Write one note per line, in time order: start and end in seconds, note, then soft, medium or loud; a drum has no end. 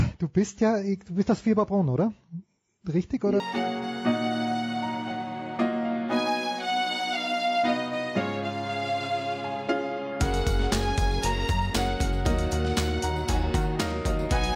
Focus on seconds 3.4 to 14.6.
3.40 4.07 C#3 medium
3.40 4.04 F#3 medium
3.40 3.54 A#3 medium
3.40 4.04 C#4 medium
3.40 3.54 F#4 medium
3.40 3.54 G#4 medium
3.40 4.04 G#4 medium
3.40 4.04 A#4 medium
3.40 3.55 C#5 medium
3.40 3.54 A#5 loud
3.54 3.99 A#3 medium
3.54 3.99 F#4 medium
3.54 4.00 G#4 medium
3.54 4.00 C#5 medium
3.54 3.80 F#5 medium
3.81 5.56 F#5 loud
4.05 4.78 A#2 medium
4.05 6.09 D#3 medium
4.05 8.12 F#3 medium
4.05 4.96 A#3 medium
4.05 4.96 D#4 medium
4.05 6.09 D#4 medium
4.05 4.96 F#4 medium
4.05 4.96 D#5 medium
4.82 5.06 A#5 medium
5.08 5.56 F#5 medium
5.59 6.04 A#3 loud
5.59 6.05 F4 medium
5.59 6.05 F#4 medium
5.59 6.05 D#5 loud
5.85 6.09 F5 medium
6.09 7.01 B3 medium
6.09 8.14 B3 medium
6.09 7.01 D#4 medium
6.09 8.14 D#4 medium
6.09 7.01 F#4 medium
6.09 7.01 D#5 medium
6.09 6.59 G#5 loud
6.63 7.14 F#5 loud
7.15 7.65 F5 loud
7.63 8.09 B3 medium
7.63 8.10 D#4 medium
7.63 8.10 F#4 medium
7.63 7.91 D#5 loud
7.63 8.10 F#5 medium
7.92 8.15 D#5 medium
8.15 8.89 G#2 medium
8.15 10.19 C#3 medium
8.15 9.06 C#4 medium
8.15 12.22 C#4 medium
8.15 9.06 F4 medium
8.15 10.19 F4 medium
8.15 9.07 G#4 medium
8.15 10.19 G#4 medium
8.15 8.42 C#5 medium
8.15 9.07 F5 medium
8.44 9.92 F5 loud
9.44 9.68 G#5 medium
9.69 10.14 C#4 medium
9.69 10.15 F4 medium
9.69 10.15 G#4 medium
9.69 10.15 F5 loud
10.20 10.42 F#1 loud
10.20 11.22 F#2 medium
10.20 10.94 C#3 medium
10.20 11.23 C#3 medium
10.20 12.24 F#3 medium
10.20 11.23 G#3 medium
10.20 11.24 A#3 medium
10.20 11.11 C#4 medium
10.20 11.11 G#4 medium
10.20 12.24 G#4 medium
10.20 11.11 A#4 medium
10.20 12.24 A#4 medium
10.20 11.12 F#5 medium
10.20 10.69 F#5 medium
10.20 kick loud
10.20 closed hi-hat medium
10.20 tambourine medium
10.24 11.24 C#4 loud
10.24 11.25 F#4 medium
10.34 closed hi-hat medium
10.34 tambourine soft
10.47 10.68 F#1 loud
10.47 kick loud
10.47 closed hi-hat medium
10.47 tambourine medium
10.59 snare soft
10.72 10.93 F#1 loud
10.72 11.24 G#5 loud
10.72 snare loud
10.72 clap loud
10.72 closed hi-hat loud
10.72 tambourine medium
10.98 11.19 F#1 loud
10.98 kick medium
10.98 closed hi-hat medium
10.98 tambourine medium
11.11 tambourine soft
11.22 11.45 F#1 loud
11.22 11.49 F#2 medium
11.22 11.49 C#3 medium
11.22 11.50 G#3 loud
11.22 11.50 A#3 medium
11.22 11.49 C#4 medium
11.22 11.47 F#4 medium
11.22 11.75 A#5 loud
11.22 closed hi-hat loud
11.22 tambourine medium
11.49 11.70 F#2 loud
11.49 11.73 G#3 soft
11.49 11.74 A#3 medium
11.49 11.75 C#4 medium
11.49 11.74 F#4 medium
11.49 kick loud
11.49 closed hi-hat medium
11.49 tambourine medium
11.62 tambourine soft
11.74 11.96 F#1 loud
11.74 12.00 G#3 medium
11.74 12.01 A#3 medium
11.74 12.19 C#4 medium
11.74 12.00 C#4 medium
11.74 11.99 F#4 medium
11.74 12.20 G#4 medium
11.74 12.20 A#4 medium
11.74 12.20 F#5 medium
11.74 12.23 F#5 medium
11.74 snare loud
11.74 clap loud
11.74 closed hi-hat medium
11.74 tambourine loud
12.00 12.28 F#1 loud
12.00 12.26 G#3 medium
12.00 12.26 A#3 medium
12.00 12.26 C#4 medium
12.00 12.26 F#4 medium
12.00 kick medium
12.00 closed hi-hat medium
12.00 tambourine medium
12.13 tambourine soft
12.25 12.47 D#2 loud
12.25 12.99 A#2 medium
12.25 13.28 D#3 medium
12.25 14.29 D#3 medium
12.25 13.16 F#3 medium
12.25 13.28 F#3 medium
12.25 14.55 F#3 medium
12.25 13.28 A#3 medium
12.25 13.16 D#4 medium
12.25 14.55 D#4 medium
12.25 13.17 A#4 medium
12.25 13.17 D#5 medium
12.25 13.77 F#5 loud
12.25 kick loud
12.25 closed hi-hat medium
12.25 tambourine medium
12.29 13.28 F4 loud
12.29 13.30 F#4 medium
12.38 closed hi-hat soft
12.38 tambourine soft
12.51 12.73 D#2 loud
12.51 closed hi-hat medium
12.51 tambourine medium
12.65 snare soft
12.77 12.99 D#2 loud
12.77 snare loud
12.77 clap loud
12.77 closed hi-hat loud
12.77 tambourine medium
13.02 13.24 D#2 loud
13.02 13.27 A#5 medium
13.02 closed hi-hat medium
13.02 tambourine soft
13.16 tambourine soft
13.28 13.50 D#2 loud
13.28 13.54 D#3 medium
13.28 13.54 F#3 medium
13.28 13.54 A#3 loud
13.28 13.54 F4 loud
13.28 13.52 F#4 loud
13.28 13.53 G#5 medium
13.28 kick medium
13.28 closed hi-hat loud
13.28 tambourine medium
13.53 13.82 D#3 loud
13.53 13.79 A#3 soft
13.53 13.80 F4 medium
13.53 13.79 F#4 medium
13.53 13.78 F#5 medium
13.53 kick loud
13.53 closed hi-hat medium
13.53 tambourine medium
13.79 14.01 D#2 loud
13.79 14.30 F#3 medium
13.79 14.25 F#3 medium
13.79 14.31 A#3 medium
13.79 14.25 D#4 loud
13.79 14.32 F4 medium
13.79 14.32 F#4 medium
13.79 14.25 A#4 medium
13.79 14.25 F5 loud
13.79 snare loud
13.79 clap loud
13.79 closed hi-hat medium
13.79 tambourine medium
14.05 14.27 D#2 loud
14.05 14.29 D#5 medium
14.05 kick loud
14.05 closed hi-hat medium
14.05 tambourine medium
14.19 tambourine soft
14.30 14.52 B1 loud
14.30 14.55 B2 medium
14.30 14.55 F#3 medium
14.30 14.55 B3 medium
14.30 14.55 D#4 medium
14.30 14.55 D#4 loud
14.30 14.55 F#4 medium
14.30 14.55 F#4 loud
14.30 14.55 B4 medium
14.30 14.55 F#5 medium
14.30 14.55 G#5 loud
14.30 kick loud
14.30 closed hi-hat medium
14.30 tambourine medium
14.44 closed hi-hat medium
14.44 tambourine soft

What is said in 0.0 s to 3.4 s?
Du bist ja, du bist aus Fieberbrunn, oder? Richtig, oder?